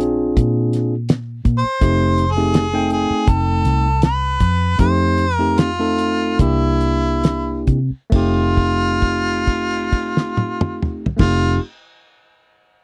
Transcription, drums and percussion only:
0.01 closed hi-hat
0.37 kick, closed hi-hat
0.73 snare, closed hi-hat
1.09 snare, closed hi-hat
1.45 kick, closed hi-hat
1.81 kick, closed hi-hat
2.18 closed hi-hat
2.38 snare
2.54 snare, closed hi-hat
2.90 closed hi-hat
3.27 kick, closed hi-hat
3.65 snare, closed hi-hat
4.02 snare, closed hi-hat
4.40 kick, closed hi-hat
4.79 kick, closed hi-hat
5.18 closed hi-hat
5.58 snare, closed hi-hat
5.98 closed hi-hat
6.39 kick, closed hi-hat
6.81 closed hi-hat
7.24 snare, closed hi-hat
7.67 kick, closed hi-hat
8.12 kick, crash
8.57 kick, crash
8.81 crash
9.02 kick, crash
9.26 crash
9.47 kick, crash
9.71 crash
9.92 kick, crash
10.17 snare
10.37 high tom
10.61 mid tom
10.83 mid tom
11.06 floor tom
11.19 kick, snare, crash

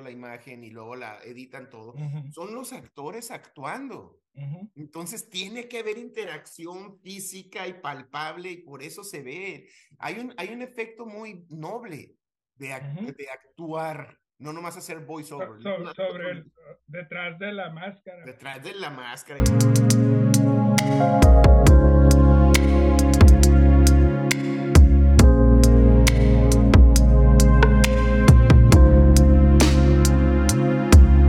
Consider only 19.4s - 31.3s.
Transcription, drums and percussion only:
19.46 closed hi-hat
19.61 closed hi-hat
19.76 closed hi-hat
19.90 closed hi-hat
20.34 closed hi-hat
20.78 finger snap, closed hi-hat
21.22 kick, closed hi-hat
21.44 kick
21.67 kick, closed hi-hat
22.11 closed hi-hat
22.54 finger snap, closed hi-hat
22.99 closed hi-hat
23.14 closed hi-hat
23.21 kick
23.28 closed hi-hat
23.43 closed hi-hat
23.87 closed hi-hat
24.31 finger snap, closed hi-hat
24.75 kick, closed hi-hat
25.19 kick, closed hi-hat
25.64 closed hi-hat
26.07 finger snap, closed hi-hat
26.52 closed hi-hat
26.74 kick
26.96 closed hi-hat
27.40 closed hi-hat
27.63 cross-stick
27.84 finger snap, closed hi-hat
28.28 kick, closed hi-hat
28.50 kick
28.72 kick, closed hi-hat
29.17 closed hi-hat
29.60 snare, closed hi-hat
30.05 closed hi-hat
30.49 closed hi-hat
30.92 kick, closed hi-hat

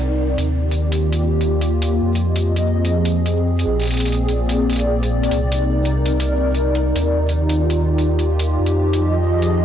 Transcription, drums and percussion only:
0.38 closed hi-hat
0.71 closed hi-hat
0.92 closed hi-hat
1.13 closed hi-hat
1.41 closed hi-hat
1.61 closed hi-hat
1.82 closed hi-hat
2.15 closed hi-hat
2.36 closed hi-hat
2.56 closed hi-hat
2.85 closed hi-hat
3.05 closed hi-hat
3.26 closed hi-hat
3.59 closed hi-hat
3.80 closed hi-hat
3.82 closed hi-hat
3.84 closed hi-hat
3.85 closed hi-hat
3.87 closed hi-hat
3.91 closed hi-hat
3.94 closed hi-hat
3.97 closed hi-hat
4.00 closed hi-hat
4.05 closed hi-hat
4.08 closed hi-hat
4.12 closed hi-hat
4.15 closed hi-hat
4.29 closed hi-hat
4.49 closed hi-hat
4.70 closed hi-hat
4.73 closed hi-hat
4.76 closed hi-hat
4.79 closed hi-hat
5.03 closed hi-hat
5.23 closed hi-hat
5.31 closed hi-hat
5.52 closed hi-hat
5.85 closed hi-hat
6.06 closed hi-hat
6.20 closed hi-hat
6.55 closed hi-hat
6.75 closed hi-hat
6.96 closed hi-hat
7.29 closed hi-hat
7.49 closed hi-hat
7.70 closed hi-hat
7.98 closed hi-hat
8.19 closed hi-hat
8.39 closed hi-hat
8.66 closed hi-hat
8.93 closed hi-hat
9.42 closed hi-hat

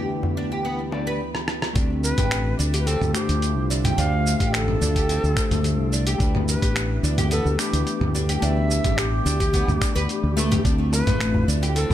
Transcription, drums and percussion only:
0.23 darbuka dum
0.52 darbuka ka
0.92 darbuka ka, darbuka tek
1.35 cross-stick
1.48 cross-stick
1.62 cross-stick
1.76 kick, closed hi-hat, shaker
2.04 shaker
2.18 kick, closed hi-hat, mid tom, shaker
2.31 finger snap, closed hi-hat, shaker
2.59 shaker
2.74 closed hi-hat, shaker
2.87 closed hi-hat, shaker
3.01 mid tom, shaker
3.15 finger snap, shaker
3.29 closed hi-hat, shaker
3.42 closed hi-hat, shaker
3.71 shaker
3.85 closed hi-hat, mid tom, shaker
3.98 closed hi-hat, shaker
4.27 shaker
4.40 kick, closed hi-hat, shaker
4.54 finger snap, closed hi-hat, shaker
4.68 mid tom
4.82 shaker
4.96 kick, closed hi-hat, shaker
5.09 closed hi-hat, shaker
5.24 shaker
5.37 finger snap, kick, shaker
5.51 closed hi-hat, mid tom, shaker
5.64 closed hi-hat, shaker
5.93 shaker
6.07 closed hi-hat, shaker
6.20 kick, closed hi-hat, shaker
6.35 mid tom
6.48 shaker
6.62 kick, closed hi-hat, shaker
6.76 finger snap, closed hi-hat, shaker
7.04 shaker
7.18 closed hi-hat, mid tom, shaker
7.31 closed hi-hat, shaker
7.46 shaker
7.59 finger snap, shaker
7.73 closed hi-hat, shaker
7.87 closed hi-hat, shaker
8.01 mid tom
8.15 shaker
8.29 closed hi-hat, shaker
8.42 closed hi-hat, shaker
8.71 shaker
8.84 kick, closed hi-hat, mid tom, shaker
8.98 finger snap, closed hi-hat, shaker
9.26 shaker
9.40 kick, closed hi-hat, shaker
9.54 kick, closed hi-hat, shaker
9.68 mid tom, shaker
9.81 finger snap, kick, shaker
9.96 closed hi-hat, shaker
10.09 closed hi-hat, shaker
10.38 shaker
10.52 closed hi-hat, mid tom, shaker
10.65 kick, closed hi-hat, shaker
10.93 darbuka tek, shaker
11.07 kick, closed hi-hat, mid tom, shaker
11.20 finger snap, closed hi-hat, shaker
11.34 darbuka dum
11.49 shaker
11.63 closed hi-hat, darbuka ka, shaker
11.76 closed hi-hat, shaker
11.90 mid tom, darbuka ka

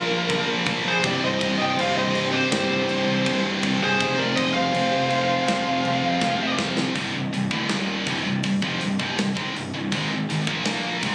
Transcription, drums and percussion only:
0.30 kick, crash
0.66 kick, crash
1.04 kick, crash
1.41 kick, crash
1.79 crash
2.15 crash
2.52 snare, crash
2.89 crash
3.26 kick, crash
3.63 kick, crash
4.01 kick, crash
4.37 kick, crash
4.74 crash
5.10 crash
5.48 snare, crash
5.85 crash
6.21 kick, snare
6.59 kick, snare
6.77 snare
6.96 kick, open hi-hat
7.34 open hi-hat
7.51 kick
7.69 snare, open hi-hat
8.07 kick, open hi-hat
8.43 kick, open hi-hat
8.62 kick
8.81 open hi-hat
9.00 kick
9.19 snare, open hi-hat
9.37 kick
9.56 open hi-hat
9.92 kick, open hi-hat
10.30 open hi-hat
10.47 kick
10.65 snare, open hi-hat
11.03 kick, open hi-hat

